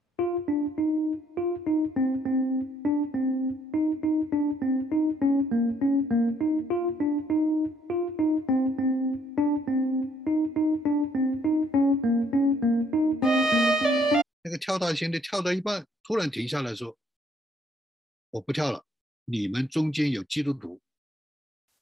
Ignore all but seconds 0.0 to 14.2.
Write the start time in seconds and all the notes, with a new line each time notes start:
0.19 F4
0.48 D4
0.78 D#4
1.37 F4
1.66 D#4
1.96 C4
2.26 C4
2.85 D4
3.14 C4
3.74 D#4
4.03 D#4
4.32 D4
4.62 C4
4.92 D#4
5.22 C#4
5.51 A#3
5.81 C#4
6.11 A#3
6.41 D#4
6.70 F4
7.00 D4
7.30 D#4
7.90 F4
8.19 D#4
8.49 C4
8.79 C4
9.38 D4
9.68 C4
10.27 D#4
10.56 D#4
10.85 D4
11.15 C4
11.45 D#4
11.74 C#4
12.04 A#3
12.33 C#4
12.63 A#3
12.93 D#4
13.22 C4 D#5
13.52 A#3
13.81 C4 D5
14.11 D4 F5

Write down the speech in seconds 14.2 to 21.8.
那个跳大仙的跳到一半，突然停下来说：“我不跳了，你们中间有基督徒。”